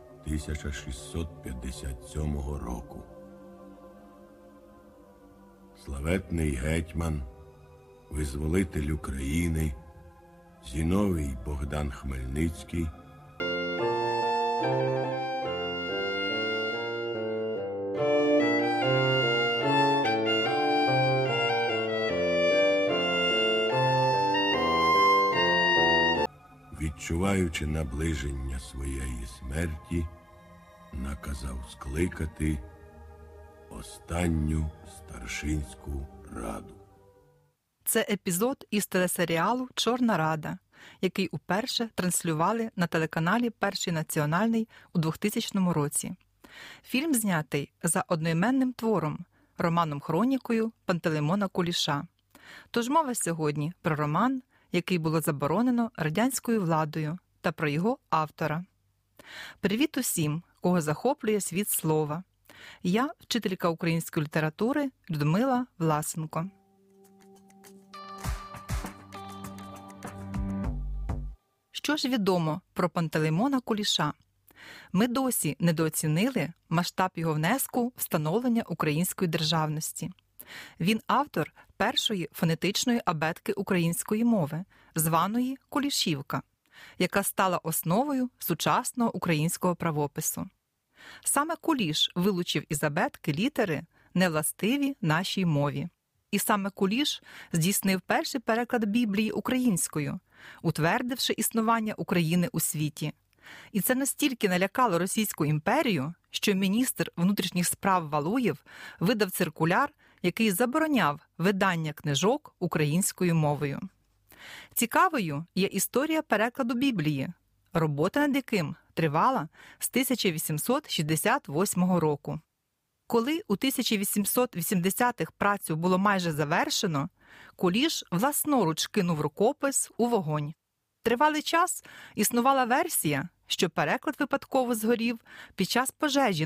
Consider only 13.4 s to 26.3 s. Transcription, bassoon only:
13.40 F2
13.80 A#2
14.22 A#3
14.63 C3
15.05 C4
15.46 F2
15.88 G2
16.31 A2
16.72 A#2
17.14 A2
17.56 G2
17.98 D3
18.40 A#2
18.82 C3
19.22 A#2
19.64 C#3
20.05 A2
20.46 D3
20.87 C3
21.28 A#2
21.69 A2
22.10 F2
22.50 G2
22.90 F2
23.31 A2
23.72 C3
24.12 G2
24.53 E2
24.94 G2
25.35 F2
25.76 E2
26.16 D2

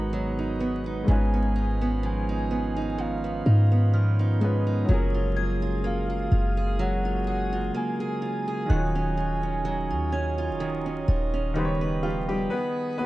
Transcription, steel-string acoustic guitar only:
Already playing: G#2 F#3 B3 D#4
0.13 F#3
0.39 D#4
0.60 B3
0.86 D#4
1.08 G#2
1.34 B3
1.56 D#4
1.81 B3
2.03 F3
2.29 D#4
2.51 B3
2.77 D#4
2.98 G#2
3.24 B3
3.46 D#4
3.72 B3
3.93 F3
4.19 D#4
4.41 B3
4.67 D#4
4.89 F#3
5.14 F4
5.36 G#4
5.62 F4
5.84 A#3
6.10 G#4
6.32 F4
6.57 G#4
6.79 F#3
7.05 F4
7.27 G#4
7.53 F4
7.74 A#3
8.00 G#4
8.22 F4
8.48 G#4
8.70 D#3
8.95 C#4
9.17 F4
9.43 C#4
9.65 F#3
9.91 F4
10.12 C#4
10.38 F4
10.60 D#3
10.86 C#4
11.08 F4
11.34 C#4
11.56 D#3
11.81 B4
12.03 G4
12.29 B4

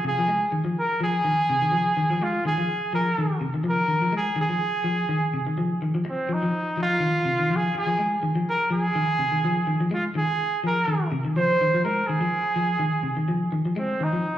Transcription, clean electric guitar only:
0.04 C3
0.18 F3
0.28 G#3
0.52 D#3
0.65 F3
1.00 F3
1.25 D#3
1.50 C3
1.62 D#3
1.72 F3
1.97 D#3
2.11 F3
2.22 G#3
2.45 D#3
2.58 F3
2.93 F3
3.18 D#3
3.41 C3
3.54 D#3
3.64 F3
3.88 D#3
4.02 F3
4.12 G#3
4.36 D#3
4.49 F3
4.84 F3
5.09 D#3
5.34 C3
5.47 D#3
5.58 F3
5.82 D#3
5.95 F3
6.05 muted clean electric guitar stroke
6.29 F3
6.43 F3
6.77 F3
7.00 D#3
7.25 C3
7.39 D#3
7.50 F3
7.75 muted clean electric guitar stroke
7.87 F3
7.99 G#3
8.23 D#3
8.35 F3
8.70 F3
8.95 D#3
9.19 C3
9.32 D#3
9.45 F3
9.67 D#3
9.81 F3
9.91 G#3
10.15 D#3
10.64 F3
10.88 D#3
11.12 C3
11.25 D#3
11.36 F3
11.61 D#3
11.74 F3
11.85 G#3
12.09 D#3
12.21 F3
12.56 F3
12.79 D#3
13.03 C3
13.17 D#3
13.28 F3
13.52 D#3
13.65 F3
13.76 G#3
14.00 D#3
14.13 F3

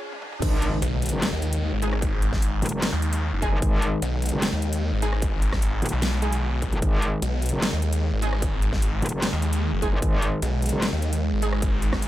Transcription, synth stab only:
1.82 G#3 D#4 G#4
3.42 G#3 D#4 G#4
5.02 G#3 D#4 G#4
6.22 G#3 D#4 G#4
8.22 G#3 D#4 G#4
9.82 G#3 D#4 G#4
11.42 G#3 D#4 G#4

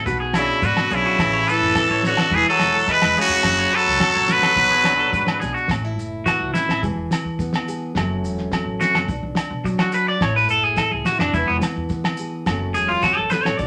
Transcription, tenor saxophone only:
0.37 C#3
0.65 D3
0.92 C#3
1.50 E3
2.07 D3
2.35 E3
2.49 F#3
2.90 G#3
3.18 C#3
3.73 F#3
4.32 F#3

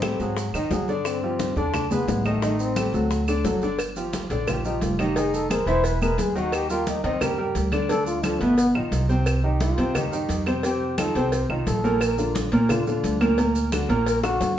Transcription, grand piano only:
0.03 G3 G4 A4
0.21 F#3 F#4 G#4
0.55 D#3 D#4 D#5
0.72 F#3 F#4 G#4
0.89 D3 D4 D5
1.23 F3 F4 G4
1.57 D3 D4 D5
1.91 G#3 G#4 B4
2.25 D#3 D#4 D#5
2.42 D#3 D#4 D#5
2.77 G3 G4 A4
2.94 F#3 F#4 A4
3.28 D3 D4 D5
3.46 F#3 F#4 A4
3.63 D3 D4 D5
3.96 F3 F4 G4
4.31 D3 D4 D5
4.48 F3 F4 G4
4.65 F3 F4 G4
4.99 D#3 D#4 D#5
5.16 D#3 D#4 D#5
5.50 G#3 G#4 C5
5.67 E3 E4 E5
6.02 G#3 G#4 B4
6.35 D#3 D#4 D#5
6.70 G3 G4 A#4
7.04 D#3 D#4 D#5
7.21 G3 G4 A#4
7.38 G3 G4 A#4
7.72 D3 D4 D5
7.90 D3 D4 D5
8.23 F3 F4 A4
8.40 B2 B3 B4
8.75 D#3 D#4 F4
9.09 C3 C4 C5
9.44 D#3 D#4 G4
9.78 C3 C4 C5
9.95 D#3 D#4 G4
10.12 D#3 D#4 G4
10.46 C3 C4 C5
10.64 C3 C4 C5
10.98 D#3 D#4 F4
11.16 C3 C4 C5
11.49 D#3 D#4 F4
11.84 A#2 A#3 A#4
12.18 D3 D4 F4
12.52 A#2 A#3 A#4
12.69 D3 D4 F4
12.87 D3 D4 F4
13.21 A#2 A#3 A#4
13.38 A#2 A#3 A#4
13.72 D3 D4 F#4
13.89 A#2 A#3 A#4
14.24 D3 D4 F#4

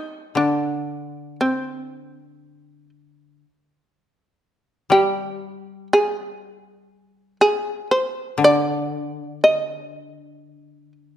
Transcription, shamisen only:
Already playing: D#4
0.37 D4
1.41 C4
4.92 G4
5.93 G#4
7.41 G#4
7.91 C5
8.44 D5
9.44 D#5

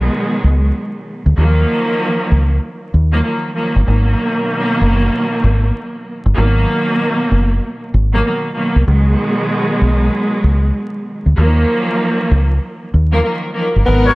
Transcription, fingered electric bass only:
0.44 C#2
1.26 D2
1.38 D#2
2.32 C#2
2.94 D#2
3.76 G1
3.88 G#1
4.81 F#1
5.44 G#1
6.26 G1
6.38 G#1
7.31 F#1
7.94 G#1
8.76 C2
8.88 C#2
9.81 B1
10.44 C#2
11.26 D2
11.38 D#2
12.31 C#2
12.94 D#2
13.76 G1
13.88 G#1

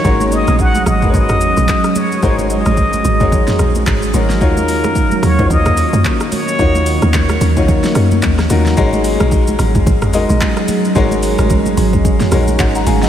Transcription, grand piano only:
0.04 G#3 D#4 F#4 A#4 C#5
1.02 G#3 D#4 F#4 A#4 B4
1.10 C#5
2.22 G#3 D#4 F#4 A#4 C5
2.30 C#5
3.20 G#3 D#4 F#4 A#4 C#5
4.14 G#3 D#4 F#4 A#4 C#5
4.41 D#3 D#4 F4 F#4 C#5
5.39 D#3 D#4 F4 F#4 C5
5.46 C#5
6.59 D#3 D#4 F4 F#4 C#5
7.56 D#3 D#4 F4 F#4 C#5
8.50 D#3 D#4 F4 F#4 A#4
8.77 G#3 D#4 F#4 A#4 C#5
10.14 G#3 D#4 F#4 A#4 D#5
10.95 G#3 D#4 F#4 A#4 C#5
12.32 G#3 D#4 F#4 A#4 C#5
12.60 D#5 F#5
12.75 F#5 A#5
12.87 F5 G#5
13.03 D#5 F#5

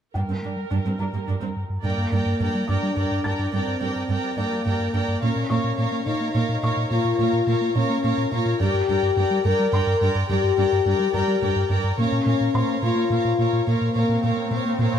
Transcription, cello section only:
0.15 G2
0.30 G2
0.44 G2
0.71 G2
0.86 G2
1.00 G2
1.14 G2
1.28 G2
1.42 G2
1.84 G2
2.12 G2
2.41 G2
2.69 G2
2.96 G2
3.25 G2
3.53 G2
3.81 G2
4.09 G2
4.37 G2
4.66 G2
4.94 G2
5.22 A#2
5.51 A#2
5.79 A#2
6.07 A#2
6.35 A#2
6.63 A#2
6.91 A#2
7.20 A#2
7.48 A#2
7.76 A#2
8.04 A#2
8.32 A#2
8.61 G2
8.89 G2
9.17 G2
9.45 G2
9.73 G2
10.01 G2
10.30 G2
10.58 G2
10.86 G2
11.14 G2
11.42 G2
11.70 G2
11.99 A#2
12.26 A#2
12.55 A#2
12.83 A#2
13.11 A#2
13.40 A#2
13.68 A#2
13.96 A#2
14.23 A#2
14.51 A#2
14.80 A#2

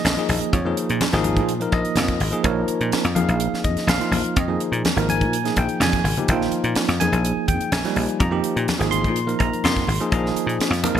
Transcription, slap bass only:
0.04 A#1
0.29 A#1
0.53 F2
0.90 A#2
1.13 G#1
1.37 A#2
1.72 A#1
1.98 F2
2.20 G#1
2.44 A#1
2.81 A#2
2.93 muted slap bass stroke
3.05 F2
3.28 A#1
3.53 muted slap bass stroke
3.64 F2
3.76 muted slap bass stroke
3.87 A#1
4.11 A#1
4.36 F2
4.72 A#2
4.96 G#1
5.21 A#2
5.57 A#1
5.80 F2
6.04 G#1
6.29 A#1
6.64 A#2
6.76 muted slap bass stroke
6.88 F2
7.12 A#1
7.37 muted slap bass stroke
7.48 F2
7.61 muted slap bass stroke
7.72 A#1
7.96 A#1
8.20 F2
8.56 A#2
8.80 G#1
9.04 A#2
9.40 A#1
9.64 F2
9.88 G#1
10.12 A#1
10.47 A#2
10.59 muted slap bass stroke
10.70 F2
10.94 A#1

